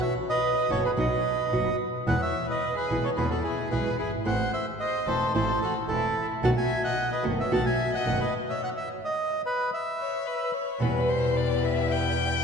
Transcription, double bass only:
0.70 F#1
0.97 B1
1.52 F#1
2.07 E2
2.88 B1
3.16 E2
3.70 B1
3.97 G1
4.24 A1
5.07 E1
5.34 A1
5.88 E1
6.43 B1
7.25 F#1
7.52 B1
8.06 F#1
10.82 E2

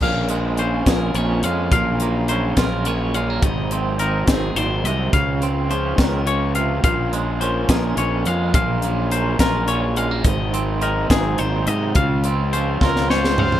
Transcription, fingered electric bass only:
0.01 A#1
0.86 A#1
1.14 A#1
1.43 F2
1.72 A#1
2.57 A#1
3.42 G#1
4.27 G#1
4.55 G#1
4.84 C2
5.13 C#2
5.98 C#2
6.84 A#1
7.69 A#1
7.97 A#1
8.26 F2
8.54 A#1
9.40 A#1
10.24 G#1
11.10 G#1
11.39 G#1
11.67 G#2
11.95 C#2
12.81 C#2

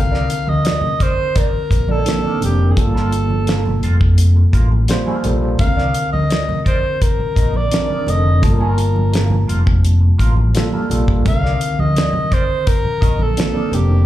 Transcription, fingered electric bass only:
Already playing: C2
0.48 D2
1.54 muted fingered electric bass stroke
1.71 A#1
2.42 F1
2.77 G1
3.84 F1
4.54 A1
5.25 A#1
5.60 C2
6.14 D2
7.20 muted fingered electric bass stroke
7.37 A#1
8.08 F1
8.43 G1
9.50 F1
10.20 A1
10.91 A#1
11.26 C2
11.79 D2
12.85 muted fingered electric bass stroke
13.02 A#1
13.74 F1

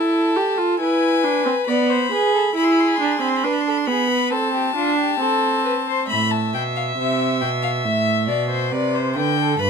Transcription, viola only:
Already playing: E4
0.36 G4
0.58 F4
0.80 E4
1.23 D4
1.45 C4
1.68 B3
2.12 G#4
2.55 E4
3.00 D4
3.21 C4
3.44 D4
3.87 B3
4.31 C4
4.76 D4
5.20 C4

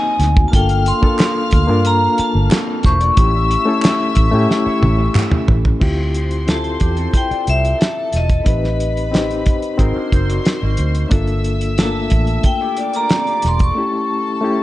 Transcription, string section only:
Already playing: D#5 D#6
0.52 F5 F6
3.16 E5 E6
5.81 C5 C6
7.79 A4 A5
8.45 B4 B5
9.79 C5 C6
11.12 E5 E6
12.78 D5 D6
13.76 A4 A5

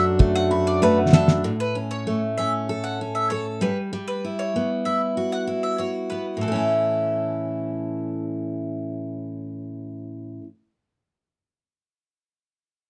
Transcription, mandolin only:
0.35 F#5
0.67 D5
0.83 B4
1.14 A4
1.60 B4
1.91 C#5
2.38 E5
2.84 F#5
3.15 E5
3.30 C#5
3.62 B4
4.08 B4
4.39 C#5
4.85 E5
5.32 F#5
5.63 E5
5.78 C#5
6.10 B4
6.41 A4

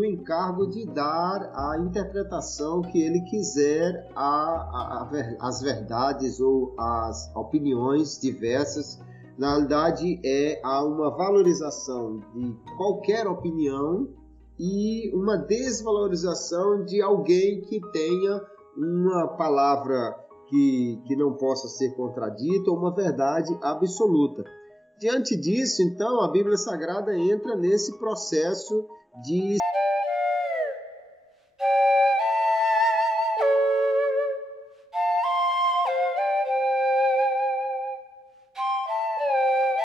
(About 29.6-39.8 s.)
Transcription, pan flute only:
Already playing: F5
29.73 D5
30.02 D5
31.60 C#5
32.18 E5
33.38 A4
34.93 F5
35.23 F5
35.86 C5
36.15 D5
36.45 C5
38.56 G5
38.87 E5
39.18 C5
39.77 E5

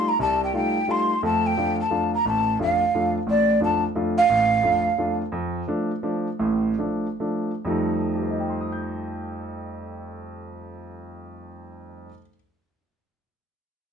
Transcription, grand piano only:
0.19 C2 C3
0.54 G3 A3 D#4 F4
0.88 G3 A3 D#4 F4
1.23 F2 A3
1.57 F2 A3 D4 F4
1.90 F2 A3 D4 F4
2.25 A1
2.59 F2 A3 D4 F4
2.95 F2 A3 D4 F4
3.27 A1 A2
3.61 F2 A3 D4 F4
3.95 F2 A3 D4 F4
4.30 A1 A2
4.63 F2 A3 D4 F4
4.98 F2 A3 D4 F4
5.32 F2
5.68 F3 A3 D4
6.03 F3 A3 D4
6.39 A1 A2
6.79 F3 A3 D4
7.20 F3 A3 D4
7.65 F2 F3 G3 A3 D#4
8.15 G4
8.23 C5
8.31 D#5
8.40 G5
8.50 C6
8.61 D#6
8.72 G6

